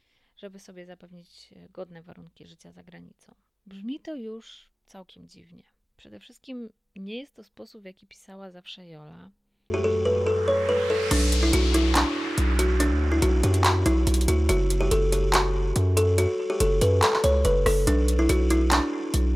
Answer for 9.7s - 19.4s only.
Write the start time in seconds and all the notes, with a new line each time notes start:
Already playing: F#2 F#3 A3 C#5, riser
9.74 G4
9.84 A4
10.05 B4
10.27 A4
10.48 C#5
10.69 B4
10.90 A4
11.11 B1 D4, closed hi-hat, crash, downlifter
11.32 closed hi-hat
11.43 E4
11.53 B1 F#4, closed hi-hat
11.74 E4, closed hi-hat
11.95 D4, clap, closed hi-hat
12.38 B1, closed hi-hat
12.59 F#4, closed hi-hat
12.80 D4, closed hi-hat
12.91 D2
13.12 E4
13.22 B1 F#4, closed hi-hat
13.43 F#2 G4, closed hi-hat
13.54 closed hi-hat
13.65 F#4, clap, closed hi-hat
13.86 B1 E4, closed hi-hat
14.07 B1, closed hi-hat
14.14 closed hi-hat
14.21 closed hi-hat
14.28 D2 F#4, closed hi-hat
14.49 F#1 F#4, closed hi-hat
14.70 closed hi-hat
14.81 G4
14.91 F#1 A4, closed hi-hat
15.12 G4, closed hi-hat
15.34 F#4, clap, closed hi-hat
15.76 F#2, closed hi-hat
15.97 A4, closed hi-hat
16.18 F#4, closed hi-hat
16.50 G4
16.60 F#1 A4, closed hi-hat
16.81 F#2 B4, closed hi-hat
17.03 A4, clap, closed hi-hat
17.13 clap
17.24 C#2 C#5, closed hi-hat
17.45 F#1 B4, closed hi-hat
17.66 F#1 A4, cross-stick, open hi-hat
17.87 B1 D4, closed hi-hat
18.08 closed hi-hat
18.19 E4
18.29 B1 F#4, closed hi-hat
18.50 E4, closed hi-hat
18.72 D4, clap, closed hi-hat
19.14 B1, closed hi-hat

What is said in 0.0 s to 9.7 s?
żeby sobie zapewnić e, godne warunki życia za granicą. Brzmi to już całkiem dziwnie. Przede wszystkim nie jest to sposób, w jaki pisała zawsze Jola.